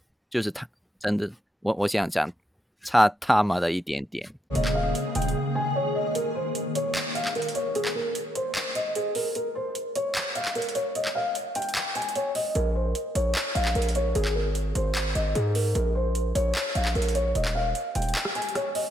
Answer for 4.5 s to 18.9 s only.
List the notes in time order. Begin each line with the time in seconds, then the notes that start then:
Already playing: A#3
4.55 D#1 D#3 G#4 D#5, closed hi-hat
4.65 clap
4.75 F5
4.95 closed hi-hat
5.15 D#1 G5, closed hi-hat
5.22 closed hi-hat
5.28 closed hi-hat
5.55 G#5
5.75 C#5
5.95 D#5
6.15 A#4, closed hi-hat
6.35 C5
6.55 closed hi-hat
6.75 C#5, closed hi-hat
6.95 clap, closed hi-hat
7.15 F5, closed hi-hat
7.25 clap
7.35 A#4, closed hi-hat
7.42 closed hi-hat
7.49 closed hi-hat
7.55 C#5, closed hi-hat
7.75 G#4, closed hi-hat
7.85 clap
7.95 A#4
8.15 closed hi-hat
8.35 C5, closed hi-hat
8.55 clap, closed hi-hat
8.75 D#5, closed hi-hat
8.95 G#4, closed hi-hat
9.15 A#4, open hi-hat
9.35 A#4, closed hi-hat
9.55 C5
9.75 closed hi-hat
9.95 C#5, closed hi-hat
10.15 clap, closed hi-hat
10.35 F5, closed hi-hat
10.45 clap
10.55 A#4, closed hi-hat
10.62 closed hi-hat
10.69 closed hi-hat
10.75 C#5, closed hi-hat
10.95 D#5, closed hi-hat
11.05 clap
11.15 F5
11.35 closed hi-hat
11.55 G5, closed hi-hat
11.62 closed hi-hat
11.69 closed hi-hat
11.75 clap, closed hi-hat
11.95 G#5, closed hi-hat
12.02 closed hi-hat
12.09 closed hi-hat
12.15 C#5, closed hi-hat
12.35 D#5, open hi-hat
12.55 A#1 A#4, closed hi-hat
12.75 C5
12.95 closed hi-hat
13.15 A#1 C#5, closed hi-hat
13.35 clap, closed hi-hat
13.55 A#1 F5, closed hi-hat
13.65 clap
13.75 A#1 A#4, closed hi-hat
13.82 closed hi-hat
13.89 closed hi-hat
13.95 C#5, closed hi-hat
14.15 G#1 G#4, closed hi-hat
14.25 clap
14.35 A#4
14.55 closed hi-hat
14.75 G#1 C5, closed hi-hat
14.95 clap, closed hi-hat
15.15 G#1 D#5, closed hi-hat
15.35 G#2 G#4, closed hi-hat
15.55 A#4, open hi-hat
15.75 A#1 A#4, closed hi-hat
15.95 C5
16.15 closed hi-hat
16.35 A#1 C#5, closed hi-hat
16.55 clap, closed hi-hat
16.75 A#1 F5, closed hi-hat
16.85 clap
16.95 A#1 A#4, closed hi-hat
17.02 closed hi-hat
17.09 closed hi-hat
17.15 C#5, closed hi-hat
17.35 D#1 D#5, closed hi-hat
17.45 clap
17.55 F5
17.75 closed hi-hat
17.95 D#1 G5, closed hi-hat
18.02 closed hi-hat
18.09 closed hi-hat
18.15 clap, closed hi-hat
18.25 cross-stick
18.35 G#5, closed hi-hat
18.42 closed hi-hat
18.49 closed hi-hat
18.55 C#5, cross-stick, closed hi-hat
18.75 D#5, open hi-hat